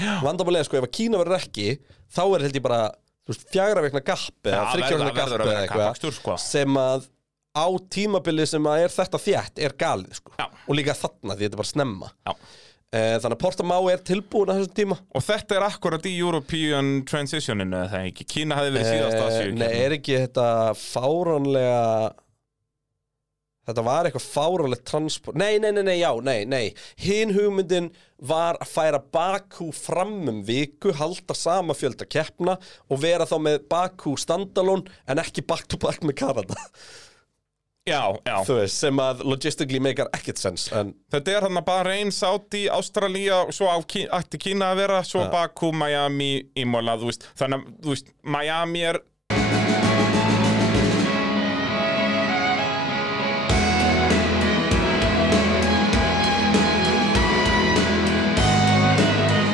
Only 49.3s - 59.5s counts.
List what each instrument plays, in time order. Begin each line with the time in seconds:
Already playing: picked electric bass A1, distorted electric guitar A2 E3 A3 C#4 E4, clean electric guitar A2 E3 A3 E4 B4 E5, harmonium A3 E4 F#4 C#5, violin F#5
49.36 kick, snare
49.52 distorted electric guitar A2 E3 A3 C#4 E4, clean electric guitar F#4, snare, closed hi-hat
49.67 snare
49.83 picked electric bass A1, distorted electric guitar A2 E3 A3 C#4 E4, clean electric guitar C#5, violin G#5, snare, closed hi-hat
49.98 snare
50.13 picked electric bass A1, clean electric guitar E3, violin A5, snare, closed hi-hat
50.28 snare
50.44 distorted electric guitar A2 E3 A3 C#4 E4, clean electric guitar B4, snare, closed hi-hat
50.59 snare
50.74 distorted electric guitar A2 E3 A3 C#4 E4, clean electric guitar F#4, kick, snare, closed hi-hat
50.82 snare
50.90 snare
50.98 snare
51.05 distorted electric guitar C#3 G#3 C#4 E4, harmonium C#3 G#3, clean electric guitar C#5, violin E5
51.36 clean electric guitar G#3 B4, violin D#5
51.67 distorted electric guitar C#3 G#3 C#4 E4, violin E5
51.96 distorted electric guitar C#3 G#3 C#4 E4, clean electric guitar C#5
52.27 distorted electric guitar C#3 G#3 C#4 E4, violin F#5
52.58 clean electric guitar E3 E5, violin G#5
52.88 distorted electric guitar C#3 G#3 C#4 E4
53.19 distorted electric guitar C#3 G#3 C#4 E4, clean electric guitar C#5
53.49 picked electric bass E1, distorted electric guitar E3 G#3 B3 E4, harmonium E4 G#4 B4 G#5, clean electric guitar E5, violin F#5, kick, crash
53.80 distorted electric guitar E3 G#3 B3 E4, clean electric guitar C#5, ride
53.96 distorted electric guitar G#3 B3 E4
54.10 distorted electric guitar E3 G#3 B3 E4, clean electric guitar B4, violin E5, snare, ride
54.41 distorted electric guitar E3 G#3 B3 E4, clean electric guitar B4, violin D#5, ride
54.56 distorted electric guitar G#3 B3 E4, muted overdriven electric guitar stroke
54.71 picked electric bass B1, violin E5, kick, ride
54.86 distorted electric guitar G#3 B3 E4
55.01 picked electric bass E1, distorted electric guitar E3 G#3 B3 E4, kick, ride
55.16 muted overdriven electric guitar stroke
55.31 distorted electric guitar E3 G#3 B3 E4, clean electric guitar C#5, snare, ride
55.47 distorted electric guitar G#3 B3 E4
55.62 distorted electric guitar E3 G#3 B3 E4, violin G#5, ride
55.77 distorted electric guitar G#3 B3 E4
55.92 picked electric bass E1, distorted electric guitar E3 G#3 B3 E4, clean electric guitar B4, harmonium C#5, violin G#5, kick, ride
56.23 distorted electric guitar E3 G#3 B3 E4, ride
56.38 distorted electric guitar G#3 B3 E4
56.54 distorted electric guitar E3 G#3 B3 E4, clean electric guitar G#4, violin G#5, snare, ride
56.84 distorted electric guitar E3 G#3 B3 E4, ride
56.99 distorted electric guitar G#3 B3 E4, muted overdriven electric guitar stroke, snare
57.15 picked electric bass B1, violin B5, kick, ride
57.31 distorted electric guitar G#3 B3 E4
57.45 picked electric bass E1, distorted electric guitar E3 G#3 B3 E4, clean electric guitar B4, kick, ride
57.61 muted overdriven electric guitar stroke
57.75 distorted electric guitar E3 G#3 B3 E4, clean electric guitar B4, snare, ride
57.90 distorted electric guitar G#3 B3 E4
58.05 distorted electric guitar E3 G#3 B3 E4, ride
58.20 distorted electric guitar G#3 B3 E4
58.36 picked electric bass G#1, distorted electric guitar G#2 D#3 G#3 B3 D#4, harmonium F#4 B4 F#5, clean electric guitar D#5, violin F#5, kick, crash
58.66 distorted electric guitar D#3 G#3 B3 D#4, clean electric guitar C#5, ride
58.81 distorted electric guitar G#3 B3 D#4
58.97 distorted electric guitar G#2 D#3 G#3 B3 D#4, clean electric guitar B4, violin E5, snare, ride
59.28 distorted electric guitar D#3 G#3 B3 D#4, clean electric guitar B4, violin D#5, ride
59.43 distorted electric guitar G#3 B3 D#4, muted overdriven electric guitar stroke, snare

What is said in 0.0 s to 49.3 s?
Vandamálega sko, ef að Kína verður ekki Þá er held ég bara, veist, fjagra vegna gapp Eða þryggja verður að eða kappakstur, sko. eitthvað Sem að á tímabili sem að er þetta þétt Er galið sko. Já. Og líka þarna því þetta er bara snemma. Já. Eh, Þannig að Portamá er tilbúin að þessum tíma. Og þetta er akkurat í European Transitioninu, það ekki? Kína hefði verið síðast Eh, séu Nei, er ekki þetta fáránlega Þetta var eitthvað fáránlegt transport Nei, nei, nei, nei, já, nei, nei. Hinn hugmyndin var að færa Bakú fram um viku Halda sama fjölda keppna Og vera þá með Bakú standalone En ekki back to back með Kanada Já, já. Þú veist, sem að logistically meikar ekkert sens En Þetta er hann að bara einn Saudi, Ástralía og svo á Kí, ætti Kína að vera svo Baku, Miami, Imola, þú veist þannig að, þú veist, Miami er